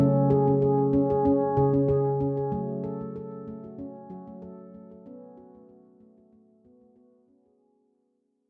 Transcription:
0.00 C#3 C#4
0.30 G#4
0.48 C#4
0.62 G#4
0.93 C#4
1.10 G#4
1.25 C#4
1.57 C#3 G#4
1.74 C#4
1.88 C#3 G#4
2.20 C#4
2.37 G#4
2.52 F#3 A3
2.84 A4
3.01 A3
3.16 A4
3.48 A3
3.64 F#4
3.79 C#4
4.10 F#3 F#4
4.27 A3
4.42 F#3 A4
4.74 A3
4.91 A4
5.06 B3 C#4
5.37 F#4
5.55 A3
5.69 F#4
6.00 A3
6.18 F#4
6.33 A3
6.65 B3 F#4
6.81 A3
6.96 B3 F#4
7.28 C#4
7.46 G#4

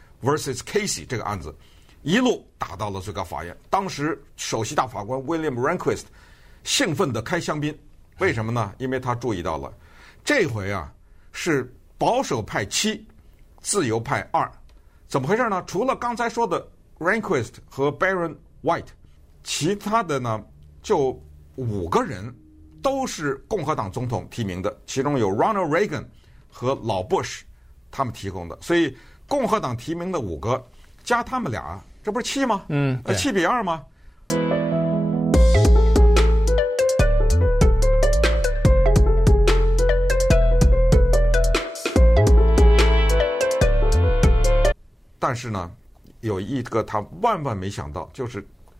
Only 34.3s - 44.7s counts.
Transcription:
Already playing: B2 E3 G#3 B3 E4
34.30 E4 B4, closed hi-hat
34.51 D5 E5
34.72 E3 E5
34.92 G#3
35.13 B3
35.34 A1 C5, kick, closed hi-hat, crash
35.54 A2 G#4 E5
35.65 A1, kick, closed hi-hat
35.75 A4
35.96 A1 G#4, kick, closed hi-hat
36.17 A4, snare, clap, closed hi-hat
36.37 G#1
36.47 B4, closed hi-hat
36.58 D5
36.79 C5, closed hi-hat
36.89 closed hi-hat
36.99 D1 B4 D5, closed hi-hat
37.20 A4
37.30 F2, closed hi-hat
37.41 B4
37.46 D1
37.61 D1 A4, kick, closed hi-hat
37.82 C5, closed hi-hat
38.03 D5, closed hi-hat
38.13 A1, closed hi-hat
38.24 C5, snare, clap
38.39 D1
38.44 B4, closed hi-hat
38.65 F1 C5, kick, closed hi-hat
38.86 G#4 E5
38.96 F1, kick, closed hi-hat
39.06 A4
39.27 F1 G#4, kick, closed hi-hat
39.48 A4, snare, clap, closed hi-hat
39.78 B4, closed hi-hat
39.89 D5
40.10 C5, closed hi-hat
40.20 closed hi-hat
40.30 E1 B4 E5, closed hi-hat
40.51 B4
40.61 E1, kick, closed hi-hat
40.72 C5
40.92 E1 A4 B4, kick, closed hi-hat
41.13 D5, closed hi-hat
41.34 B4 E5, closed hi-hat
41.44 closed hi-hat
41.55 snare, clap
41.75 open hi-hat
41.86 snare
41.96 A1 C3 A3 E4 C5, kick, closed hi-hat
42.17 A2 G#4 E5
42.27 A1, kick, closed hi-hat
42.37 A4
42.58 A1 G#4, kick, closed hi-hat
42.79 A4, snare, clap, closed hi-hat
42.99 G#1
43.09 B4, closed hi-hat
43.20 D5
43.41 C5, closed hi-hat
43.51 closed hi-hat
43.61 D1 D3 F4 B4 D5, closed hi-hat
43.82 A4
43.92 F2, closed hi-hat
44.03 B4
44.08 D1
44.23 D1 A4, kick, closed hi-hat
44.44 C5, closed hi-hat
44.65 D5, closed hi-hat

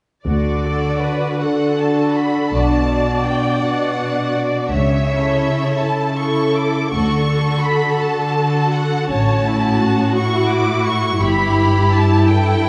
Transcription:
0.26 D2 D3 F#4 D5
0.65 D4 F#4 A4
1.03 B4
1.40 D3 A4 F#5
1.80 D4 F#4 A5
2.15 B5
2.52 B1 B2 D4 F#4 D5 A5
2.89 D4 F#4
3.26 G5
3.62 B2 F#5
3.99 D4 F#4
4.35 D5
4.71 C#2 C#3 C#5 E5
5.10 E4 A4
5.81 C#3 A4 A5
6.19 E4 A4 C#6
6.55 D6
6.90 D2 D3 F#4 A4 C#6
7.30 F#4 A4
7.63 B5
8.00 D3 A5
8.39 F#4 A4
8.74 F#5
9.09 A1 A2 C#4 F#4 C#5 A5
9.46 E4
9.81 F#4
10.16 E4 C#6
10.49 D6
10.84 C#6
11.20 G1 G2 E4 G4 B5
11.94 A5
12.27 E4 A4 G5
12.63 B4

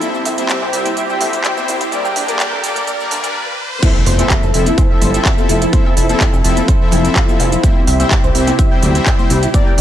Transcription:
Already playing: E4, riser
0.01 C3 G3 C4 E4 G4 C5 E5, closed hi-hat, high conga, shaker
0.14 high woodblock, shaker
0.25 C2 E5, open hi-hat, shaker
0.38 G3 C4 E4 C5 E5, closed hi-hat, high conga, shaker
0.49 G5, clap, closed hi-hat, shaker
0.62 C2 C5, high woodblock
0.73 C2 G3 C4 E4 C5 E5, open hi-hat, shaker
0.86 E4, closed hi-hat, high conga, shaker
0.96 E5, closed hi-hat, high woodblock, shaker
1.09 G3 C4 E4 C5 E5 G5, shaker
1.20 D2 E5, open hi-hat, high conga, low conga, shaker
1.33 closed hi-hat, shaker
1.44 G5, clap, closed hi-hat, high woodblock, shaker
1.57 G3 C4 E4 C5 E5, high conga, shaker
1.68 C2 E4, open hi-hat, shaker
1.81 E4, closed hi-hat, shaker
1.91 G3 A#3 D4 G4 A#4 D5, closed hi-hat, high conga, high woodblock, shaker
2.05 G5, shaker
2.16 G1 D4, open hi-hat, shaker
2.28 G3 A#3 D4 A#4 D5, closed hi-hat, high conga, low conga, high woodblock, shaker
2.40 clap, closed hi-hat, shaker
2.52 G1
2.63 G1 G3 A#3 D4 A#4 D5, open hi-hat, shaker
2.75 closed hi-hat, high conga, high woodblock, shaker
2.87 D5, closed hi-hat, shaker
3.00 G3 A#3 D4 A#4 D5, shaker
3.11 D2 D4, open hi-hat, high conga, shaker
3.23 G3 A#3 D4 A#4 D5, closed hi-hat, high woodblock, shaker
3.82 F3 C4 E4 A4 E5, kick, closed hi-hat, crash, impact, high conga, shaker
3.94 high woodblock
4.06 F1 C5, open hi-hat, shaker
4.19 F3 C4 E4 A4 C5 E5, closed hi-hat, high conga, high woodblock, shaker
4.30 E5, kick, clap, closed hi-hat, shaker
4.43 F1 A4, shaker
4.54 F1 F3 C4 E4 A4 E5, open hi-hat, high woodblock, shaker
4.66 E4, closed hi-hat, high conga, shaker
4.78 C5, kick, closed hi-hat, high woodblock, shaker
4.90 F3 C4 E4 A4 E5
5.02 G1 C5, open hi-hat, high conga, low conga, high woodblock, shaker
5.14 F3 C4 E4 A4 E5, closed hi-hat, shaker
5.25 E5, kick, clap, closed hi-hat, high woodblock, shaker
5.38 F3 C4 E4 A4 E5, high conga, shaker
5.49 F1 E4, open hi-hat, shaker
5.62 E4, closed hi-hat, high woodblock, shaker
5.73 F3 C4 E4 A4 C5 E5, kick, closed hi-hat, high conga, shaker
5.85 E5, high woodblock
5.97 F1 E4, open hi-hat, shaker
6.09 F3 C4 E4 A4 E5, closed hi-hat, high conga, high woodblock, shaker
6.20 kick, clap, closed hi-hat, shaker
6.33 F1, high woodblock, shaker
6.44 F1 F3 C4 E4 A4 E5, open hi-hat, shaker
6.57 closed hi-hat, high conga, low conga, shaker
6.68 C5, kick, closed hi-hat, high woodblock, shaker
6.81 F3 C4 E4 A4 E5
6.91 F1 E4, open hi-hat, high conga, low conga, high woodblock, shaker
7.05 F3 C4 E4 A4 E5, closed hi-hat, shaker
7.16 F5, kick, clap, closed hi-hat, high woodblock, shaker
7.28 F3 C4 E4 F4 A4 E5, high conga, shaker
7.40 F1 F4, open hi-hat, high woodblock, shaker
7.52 E4, closed hi-hat, low conga, shaker
7.63 C3 G3 C4 E4 G4 C5 E5, kick, closed hi-hat, high conga, shaker
7.75 high woodblock
7.87 C2 E5, open hi-hat, shaker
7.99 G3 C4 E4 C5 E5, closed hi-hat, high conga, high woodblock, shaker
8.11 G5, kick, clap, closed hi-hat, shaker
8.24 C2 C5, high woodblock, shaker
8.35 C2 G3 C4 E4 C5 E5, open hi-hat, shaker
8.47 E4, closed hi-hat, high conga, high woodblock, shaker
8.59 E5, kick, closed hi-hat, shaker
8.71 G3 C4 E4 C5 E5 G5
8.82 D2 E5, open hi-hat, high conga, low conga, high woodblock, shaker
8.95 G3 C4 E4 C5 E5, closed hi-hat, shaker
9.06 G5, kick, clap, closed hi-hat, high woodblock, shaker
9.19 G3 C4 E4 C5 E5, high conga, shaker
9.30 C2 E4, open hi-hat, high woodblock, shaker
9.43 E4, closed hi-hat, shaker
9.54 G3 A#3 D4 A#4 D5, kick, closed hi-hat, high conga, high woodblock, shaker
9.67 G5

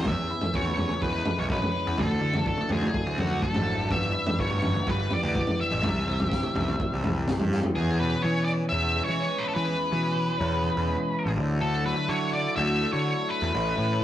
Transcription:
Already playing: E3 E4
0.05 E2 B3 C#4 G#4 E5, kick, floor tom
0.31 E4
0.41 floor tom
0.54 E2 C#4 C#5, kick
0.65 mid tom
0.77 E3, floor tom
0.89 mid tom
1.02 E2 G#3 B4, kick
1.25 E3, floor tom
1.38 B1 C#5
1.50 C#4 B4, kick
1.62 floor tom
1.74 G#3
1.87 E2
1.98 D2 D3 A3 D4 F#4 A4, kick, floor tom
2.21 D2 E4
2.34 floor tom
2.46 D4 A4, kick
2.58 mid tom
2.69 D2 F#3 G#4, floor tom
2.82 mid tom
2.93 A3, kick
3.06 D2
3.17 F#3 F#4, floor tom
3.42 D4 A4, kick
3.55 G#1, floor tom
3.66 A3
3.91 G1 G2 E3 B3 G4 E5, kick, floor tom
4.14 E4
4.27 floor tom
4.39 G1 B3 C#5, kick
4.50 mid tom
4.62 E3, floor tom
4.75 mid tom
4.86 G1 G3 B4, kick
5.10 E3 D5, floor tom
5.23 D2
5.35 B3, kick
5.47 floor tom
5.60 G3 E5
5.71 A1
5.83 C2 C3 E3 G3 C4, kick, floor tom
6.06 C2 E4
6.20 floor tom
6.29 C4, kick, snare
6.43 mid tom
6.55 C2 E3, floor tom
6.68 mid tom
6.78 G3, kick, mid tom
6.93 C2
7.03 E3, floor tom
7.27 C4, kick, snare, mid tom
7.40 G2, floor tom
7.51 G3, snare
7.63 floor tom
7.74 E2 E3 B3 C#4 G#4
7.99 B2 B4
8.22 E3 C#5
8.45 C#4 D5
8.69 E2 E3 E5
8.96 G#3
9.04 C#5
9.09 E3
9.20 C#4
9.38 B4
9.44 E4
9.48 A4
9.55 E3 B4
9.67 E2
9.92 B2 E3
10.15 E3
10.38 E2 C#4
10.62 E3
10.77 E2
10.87 G#3
11.11 C#4
11.26 A1
11.35 D2 D3 F#3 D4 E4 A4
11.60 D3 A4
11.85 F#3 B4
12.09 D3 F#3 C#5
12.33 D4 D5
12.56 D2 F#3 E5
12.81 A3
12.92 D3 C#5
13.05 D4
13.29 E4 B4
13.42 E2
13.53 A1 A2 A3 C#4 B4
13.76 A2 E3
14.00 E3

